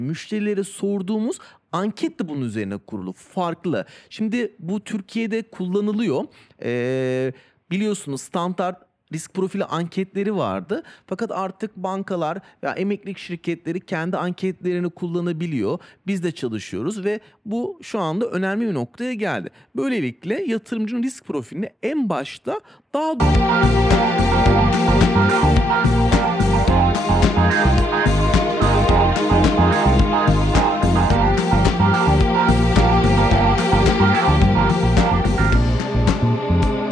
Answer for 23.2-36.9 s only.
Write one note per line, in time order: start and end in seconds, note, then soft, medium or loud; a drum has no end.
23.20 23.32 D2 loud
23.20 26.64 F3 medium
23.20 26.64 A#3 medium
23.20 26.64 G4 medium
23.20 muted clean electric guitar stroke soft
23.34 muted clean electric guitar stroke soft
23.34 kick loud
23.34 closed hi-hat medium
23.49 23.62 D4 medium
23.49 23.62 F4 medium
23.49 23.63 A#4 medium
23.63 23.85 A#1 medium
23.63 muted clean electric guitar stroke soft
23.63 open hi-hat medium
23.63 muted conga medium
23.63 low conga medium
23.77 muted clean electric guitar stroke soft
23.90 24.11 D4 medium
23.90 24.04 F4 medium
23.90 24.03 A#4 loud
23.90 kick loud
23.90 snare loud
23.90 clap medium
23.90 closed hi-hat medium
23.90 high conga medium
24.04 muted clean electric guitar stroke soft
24.04 snare soft
24.18 24.40 F1 medium
24.18 muted clean electric guitar stroke soft
24.18 open hi-hat medium
24.18 high conga medium
24.32 24.44 D4 soft
24.32 24.45 F4 medium
24.32 24.45 A#4 medium
24.45 24.68 G1 loud
24.45 24.66 D4 medium
24.45 24.59 F4 medium
24.45 24.58 A#4 medium
24.45 kick loud
24.45 closed hi-hat medium
24.45 muted conga medium
24.59 muted clean electric guitar stroke soft
24.73 muted clean electric guitar stroke soft
24.73 clap medium
24.73 open hi-hat medium
24.73 muted conga medium
24.88 24.99 G1 medium
24.88 25.00 D4 medium
24.88 25.01 F4 medium
24.88 25.01 A#4 medium
25.01 muted fingered electric bass stroke soft
25.01 muted clean electric guitar stroke soft
25.01 kick medium
25.01 snare loud
25.01 clap medium
25.01 closed hi-hat medium
25.01 high conga medium
25.15 25.26 G2 medium
25.15 25.28 D4 medium
25.15 25.28 F4 medium
25.15 25.29 A#4 medium
25.29 25.49 D4 medium
25.29 25.42 F4 loud
25.29 25.41 A#4 loud
25.29 open hi-hat medium
25.43 25.54 D2 loud
25.43 muted clean electric guitar stroke soft
25.56 muted clean electric guitar stroke soft
25.56 kick loud
25.56 closed hi-hat medium
25.56 low conga medium
25.70 25.82 D4 medium
25.70 25.83 F4 medium
25.70 25.83 A#4 medium
25.84 26.06 A#1 medium
25.84 muted clean electric guitar stroke soft
25.84 open hi-hat medium
25.84 muted conga medium
25.84 low conga medium
25.98 muted clean electric guitar stroke soft
26.11 26.32 D4 medium
26.11 26.25 F4 medium
26.11 26.24 A#4 loud
26.11 kick loud
26.11 snare loud
26.11 clap medium
26.11 clap loud
26.11 closed hi-hat medium
26.11 high conga medium
26.26 muted clean electric guitar stroke soft
26.39 26.62 G1 medium
26.39 muted clean electric guitar stroke soft
26.39 open hi-hat medium
26.39 high conga medium
26.53 26.67 D4 medium
26.53 26.68 F4 medium
26.53 26.68 A#4 medium
26.67 26.89 F1 medium
26.67 31.06 D#3 medium
26.67 31.06 G#3 medium
26.67 26.88 C4 medium
26.67 26.80 D#4 medium
26.67 31.06 F4 medium
26.67 26.80 G#4 medium
26.67 kick loud
26.67 closed hi-hat medium
26.67 muted conga medium
26.81 muted clean electric guitar stroke soft
26.95 muted clean electric guitar stroke soft
26.95 clap medium
26.95 open hi-hat medium
26.95 muted conga medium
27.09 27.20 F1 medium
27.09 27.21 C4 soft
27.09 27.22 D#4 medium
27.09 27.22 G#4 medium
27.22 muted clean electric guitar stroke soft
27.22 kick loud
27.22 snare loud
27.22 clap medium
27.22 closed hi-hat medium
27.22 high conga medium
27.36 27.48 F2 medium
27.36 27.49 C4 medium
27.36 27.49 D#4 medium
27.36 27.50 G#4 medium
27.50 27.71 C4 medium
27.50 27.64 D#4 medium
27.50 27.63 G#4 loud
27.50 open hi-hat medium
27.50 muted conga soft
27.64 27.75 C2 medium
27.64 muted clean electric guitar stroke soft
27.77 muted clean electric guitar stroke soft
27.77 kick loud
27.77 closed hi-hat medium
27.92 28.04 C4 medium
27.92 28.05 D#4 medium
27.92 28.05 G#4 medium
28.05 28.28 G#1 medium
28.05 muted clean electric guitar stroke soft
28.05 open hi-hat medium
28.05 muted conga medium
28.05 low conga medium
28.19 muted clean electric guitar stroke soft
28.33 muted clean electric guitar stroke soft
28.33 kick loud
28.33 snare medium
28.33 clap loud
28.33 clap medium
28.33 closed hi-hat medium
28.33 high conga medium
28.47 muted clean electric guitar stroke soft
28.47 snare soft
28.60 28.83 G1 medium
28.60 28.81 C4 medium
28.60 28.74 D#4 medium
28.60 28.73 G#4 loud
28.60 open hi-hat medium
28.60 high conga medium
28.75 muted clean electric guitar stroke soft
28.88 29.11 F1 medium
28.88 29.09 C4 medium
28.88 29.01 D#4 loud
28.88 29.01 G#4 medium
28.88 kick loud
28.88 closed hi-hat medium
28.88 muted conga medium
29.02 muted clean electric guitar stroke medium
29.15 muted clean electric guitar stroke soft
29.15 clap medium
29.15 open hi-hat medium
29.15 muted conga medium
29.30 29.41 F1 medium
29.30 29.42 C4 medium
29.30 29.43 D#4 medium
29.30 29.43 G#4 medium
29.44 kick medium
29.44 snare loud
29.44 clap medium
29.44 closed hi-hat medium
29.44 high conga medium
29.57 29.69 F2 medium
29.57 29.70 C4 medium
29.57 29.70 D#4 soft
29.57 29.71 G#4 medium
29.71 29.92 C4 medium
29.71 29.85 D#4 medium
29.71 29.84 G#4 loud
29.71 open hi-hat medium
29.71 muted conga soft
29.85 29.96 C2 loud
29.85 muted clean electric guitar stroke soft
29.99 muted clean electric guitar stroke soft
29.99 kick loud
29.99 closed hi-hat medium
29.99 low conga medium
30.13 30.25 C4 medium
30.13 30.26 D#4 medium
30.13 30.26 G#4 medium
30.26 30.49 G#1 medium
30.26 muted clean electric guitar stroke soft
30.26 open hi-hat medium
30.26 muted conga medium
30.26 low conga medium
30.41 muted clean electric guitar stroke soft
30.54 30.75 C4 medium
30.54 30.68 D#4 loud
30.54 30.67 G#4 loud
30.54 kick loud
30.54 snare loud
30.54 clap medium
30.54 closed hi-hat medium
30.54 high conga medium
30.68 muted clean electric guitar stroke medium
30.82 31.04 F1 loud
30.82 muted clean electric guitar stroke soft
30.82 open hi-hat medium
30.82 high conga medium
30.95 31.09 C4 medium
30.95 31.10 D#4 medium
30.95 31.10 G#4 medium
31.10 31.32 G1 medium
31.10 35.48 F3 medium
31.10 35.49 A#3 medium
31.10 31.30 D4 medium
31.10 31.23 F4 medium
31.10 35.48 G4 loud
31.10 31.23 A#4 medium
31.10 kick loud
31.10 closed hi-hat medium
31.10 muted conga medium
31.24 muted clean electric guitar stroke soft
31.37 muted clean electric guitar stroke soft
31.37 clap medium
31.37 open hi-hat medium
31.37 muted conga medium
31.51 31.63 G1 loud
31.51 31.64 D4 medium
31.51 31.64 F4 medium
31.51 31.65 A#4 medium
31.65 muted clean electric guitar stroke soft
31.65 kick medium
31.65 snare loud
31.65 clap medium
31.65 closed hi-hat medium
31.65 high conga medium
31.80 31.90 G2 medium
31.80 31.92 D4 medium
31.80 31.93 F4 medium
31.80 31.93 A#4 medium
31.94 32.14 D4 medium
31.94 32.07 F4 medium
31.94 32.06 A#4 loud
31.94 open hi-hat medium
32.07 32.18 D2 medium
32.07 muted clean electric guitar stroke medium
32.20 muted clean electric guitar stroke soft
32.20 kick loud
32.20 closed hi-hat medium
32.35 32.48 D4 medium
32.35 32.48 F4 medium
32.35 32.48 A#4 medium
32.48 32.70 A#1 loud
32.48 muted clean electric guitar stroke soft
32.48 open hi-hat medium
32.48 muted conga medium
32.48 low conga medium
32.62 muted clean electric guitar stroke soft
32.76 32.98 A#1 loud
32.76 32.97 D4 medium
32.76 32.90 F4 medium
32.76 32.89 A#4 loud
32.76 kick loud
32.76 snare loud
32.76 clap medium
32.76 closed hi-hat medium
32.76 high conga medium
32.91 muted clean electric guitar stroke soft
32.91 snare soft
33.03 33.25 G1 loud
33.03 muted clean electric guitar stroke soft
33.03 open hi-hat medium
33.03 high conga medium
33.18 33.30 D4 medium
33.18 33.30 F4 medium
33.18 33.31 A#4 medium
33.31 33.53 G1 medium
33.31 33.52 D4 medium
33.31 33.45 F4 medium
33.31 33.44 A#4 loud
33.31 kick loud
33.31 closed hi-hat medium
33.31 muted conga medium
33.45 muted clean electric guitar stroke medium
33.58 muted clean electric guitar stroke soft
33.58 clap medium
33.58 open hi-hat medium
33.58 muted conga medium
33.72 33.83 G1 medium
33.72 33.85 D4 medium
33.72 33.85 F4 medium
33.72 33.86 A#4 medium
33.86 muted clean electric guitar stroke soft
33.86 muted fingered electric bass stroke soft
33.86 kick loud
33.86 snare loud
33.86 clap loud
33.86 clap medium
33.86 closed hi-hat medium
33.86 high conga medium
34.00 34.11 G2 medium
34.00 34.13 D4 medium
34.00 34.13 F4 medium
34.00 34.13 A#4 medium
34.14 34.34 D4 medium
34.14 34.27 F4 medium
34.14 34.26 A#4 loud
34.14 open hi-hat medium
34.14 muted conga soft
34.27 34.38 D2 medium
34.27 muted clean electric guitar stroke soft
34.41 34.53 G2 loud
34.41 muted clean electric guitar stroke soft
34.41 kick loud
34.41 closed hi-hat medium
34.41 low conga medium
34.55 34.66 G1 loud
34.55 34.68 D4 medium
34.55 34.68 F4 medium
34.55 34.69 A#4 medium
34.69 muted clean electric guitar stroke soft
34.69 open hi-hat medium
34.69 muted conga medium
34.69 low conga medium
34.83 34.94 A#1 medium
34.83 muted clean electric guitar stroke soft
34.96 35.17 D4 medium
34.96 35.10 F4 medium
34.96 35.09 A#4 loud
34.96 kick loud
34.96 snare loud
34.96 clap medium
34.96 closed hi-hat medium
34.96 high conga medium
35.10 35.22 F1 medium
35.10 muted clean electric guitar stroke soft
35.24 35.35 G1 medium
35.24 muted clean electric guitar stroke soft
35.24 open hi-hat medium
35.24 high conga medium
35.38 35.49 G#1 medium
35.38 35.55 D4 soft
35.38 35.54 F4 medium
35.38 35.54 A#4 medium
35.52 35.74 A#1 medium
35.52 36.92 C3 medium
35.52 36.92 G#3 medium
35.52 36.92 D4 medium
35.52 kick loud
35.52 crash medium
35.52 muted conga medium
35.80 clap medium
35.80 muted conga medium
35.94 36.05 A#1 medium
36.07 muted fingered electric bass stroke soft
36.07 kick medium
36.07 snare medium
36.07 clap medium
36.07 closed hi-hat medium
36.07 high conga medium
36.22 36.33 A#2 medium
36.35 muted conga soft
36.49 36.60 F2 medium
36.62 kick medium
36.62 closed hi-hat medium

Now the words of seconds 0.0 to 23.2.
müşterilere sorduğumuz anket de bunun üzerine kurulu. Farklı. Şimdi bu Türkiye'de kullanılıyor. Ee, biliyorsunuz standart risk profili anketleri vardı. Fakat artık bankalar ya emeklilik şirketleri kendi anketlerini kullanabiliyor. Biz de çalışıyoruz ve bu şu anda önemli bir noktaya geldi. Böylelikle yatırımcının risk profilini en başta daha